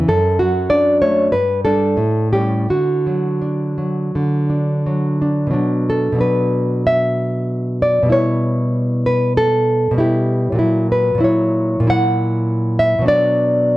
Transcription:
0.08 F#2 A4
0.39 F#3 F#4
0.70 D4 D5
1.02 A3 C#5
1.32 G2 B4
1.65 G3 D4 A4
1.97 A2
2.33 G3 C#4 G4
2.70 D3 F#4
3.06 F#3
3.42 D4
3.78 F#3
4.15 D3
4.50 D4
4.86 F#3
5.22 D4
5.47 B2 F#3
5.53 D4
5.90 A4
6.12 B2 F#3
6.18 D4 B4
6.87 E5
7.82 D5
8.03 B2 G3
8.10 E4 C#5
9.06 B4
9.37 A4
9.91 B2 G3
9.98 E4 G4
10.52 A#2 F#3
10.59 E4
10.92 B4
11.15 A#2 F#3
11.20 E4 C#5
11.80 A#2 F#3
11.87 E4 F#5
12.79 E5
12.99 B2 F#3
13.06 D4 D5

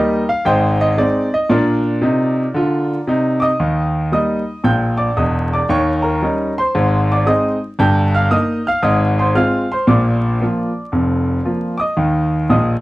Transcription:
Already playing: G3 A#3 D#4 G4 A#4 D#5
0.29 F5
0.45 G#1 G#2 C5 D#5 G5
0.81 D#5
0.98 G#3 C4 D#4 D5
1.34 D#5
1.49 A#2 D4 F4 A#4 D5
2.02 C3 D#4
2.54 D3 F4
3.07 C3 D#4
3.40 D#5 D6 D#6
3.60 D#2 D#3
4.12 G3 A#3 D#4 D#5 D#6
4.64 A#1 A#2 G5 G6
4.97 D5 D6
5.17 E1 E2 D#5 D#6
5.53 D5 D6
5.69 D#2 D#3 C#5 C#6
6.02 A#4 A#5
6.22 G3 C#4 D#4
6.58 C5 C6
6.75 G#1 G#2
7.12 D5 D6
7.26 G#3 C4 D#4 D#5 D#6
7.79 G1 G2 G5 G6
8.15 F5 F6
8.31 A#3 D#4 D#5 D#6
8.67 F5 F6
8.82 G#1 G#2 D#5 D#6
9.19 C5 C6
9.35 G#3 C4 F4 F5 F6
9.72 C5 C6
9.87 A#1 A#2 D5 D6
10.41 F3 A#3 F4
10.92 F1 F2
11.45 F3 A#3 F4
11.78 D#5 D6 D#6
11.97 D#2 D#3
12.49 A#1 A#2 D#5 D#6

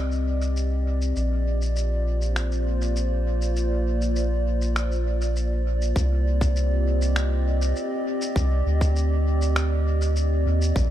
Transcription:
Already playing: C2 C4 G4 D5 D#5
0.11 shaker
0.42 shaker
0.56 shaker
1.01 shaker
1.16 A#1 A#3, shaker
1.36 F4
1.61 C5, shaker
1.76 shaker
2.22 shaker
2.36 finger snap, shaker
2.52 shaker
2.81 shaker
2.96 shaker
3.42 shaker
3.56 shaker
4.01 shaker
4.16 shaker
4.61 shaker
4.76 finger snap, shaker
4.91 shaker
5.21 shaker
5.36 shaker
5.81 shaker
5.96 C2 C4, kick, shaker
6.09 G4
6.41 kick, shaker
6.54 D#5, shaker
7.01 shaker
7.16 finger snap, shaker
7.61 shaker
7.76 shaker
8.21 shaker
8.36 C2, kick, shaker
8.66 D2
8.81 kick, shaker
8.96 shaker
9.41 shaker
9.56 finger snap, shaker
10.01 shaker
10.16 shaker
10.46 D#2
10.61 shaker
10.76 A#1 A#3, kick, shaker

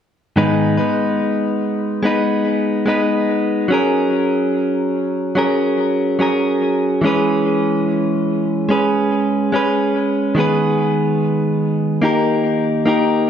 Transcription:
0.36 G#2 D#3 G#3 B3 D#4 B4
0.77 G#3 B3 D#4 B4
2.03 G#3 B3 D#4 B4
2.86 G#3 B3 D#4 B4
3.68 F#3 C#4 G#4
3.74 A#4
5.35 F#3 C#4 G#4 A#4
6.19 F#3 C#4 G#4 A#4
7.01 E3 G#3 C#4
7.06 G#4 B4
8.69 G#3 C#4 G#4 B4
9.52 G#3 C#4 G#4 B4
10.35 D#3 G#3 B3
10.39 G#4 B4
12.02 A#3 D#4 G4 A#4
12.86 A#3 D#4 G4 A#4

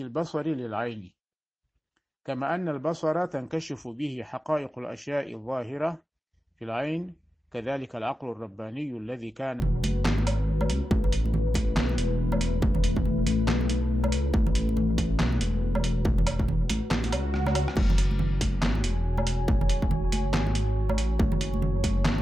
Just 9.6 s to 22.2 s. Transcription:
Already playing: E1 F#4 B4 G#5
9.62 low conga
9.84 F#1, closed hi-hat, high conga
10.05 G#1, snare, clap
10.18 high conga
10.27 closed hi-hat, low woodblock
10.61 high conga, low woodblock
10.70 C#2, closed hi-hat
10.91 A1 A3 E4, kick, high conga
11.04 low conga
11.12 closed hi-hat
11.25 high conga
11.34 low conga
11.54 kick, closed hi-hat, high conga
11.77 B1, snare, clap
11.89 high conga
11.98 E1, closed hi-hat
12.32 high conga, low woodblock
12.41 closed hi-hat
12.62 kick, high conga
12.75 low conga
12.84 closed hi-hat
12.96 kick, high conga
13.05 low conga
13.27 A1, closed hi-hat, high conga
13.48 B1, snare, clap
13.61 high conga
13.69 closed hi-hat
14.04 high conga, low woodblock
14.12 C#2, closed hi-hat
14.34 A1 F#4, kick, high conga
14.47 low conga
14.55 closed hi-hat
14.69 high conga
14.77 low conga
14.98 kick, closed hi-hat, high conga
15.19 B1, snare, clap
15.32 high conga
15.41 E1, closed hi-hat
15.75 high conga, low woodblock
15.84 closed hi-hat
16.05 kick, high conga
16.18 low conga
16.27 closed hi-hat, low woodblock
16.39 kick, high conga
16.48 low conga
16.69 A1, closed hi-hat, high conga
16.91 A1, snare, clap, swell
17.04 closed hi-hat, high conga
17.12 C#2, closed hi-hat, low woodblock
17.34 cross-stick
17.46 cross-stick, high conga, low woodblock
17.55 closed hi-hat, low woodblock
17.68 cross-stick
17.76 F#1 C#5 G#5, kick, crash, high conga
17.90 low conga
17.98 closed hi-hat
18.11 high conga
18.19 low conga
18.41 kick, closed hi-hat, high conga
18.62 G#1, snare, clap
18.75 high conga
18.84 E1, closed hi-hat
19.18 high conga, low woodblock
19.27 closed hi-hat
19.48 kick, high conga
19.61 low conga
19.69 closed hi-hat
19.82 kick, high conga
19.91 low conga
20.12 F#1, closed hi-hat, high conga
20.34 G#1, snare, clap
20.47 high conga
20.55 closed hi-hat
20.89 high conga, low woodblock
20.98 A1, closed hi-hat
21.20 F#1 A5, kick, high conga
21.32 low conga
21.41 closed hi-hat
21.54 high conga
21.62 low conga
21.84 kick, closed hi-hat, high conga
22.05 G#1, snare, clap

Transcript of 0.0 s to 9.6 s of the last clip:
البصر للعين. كما أن البصر تنكشف به حقائق الأشياء الظاهرة في العين كذلك العقل الرباني الذي كان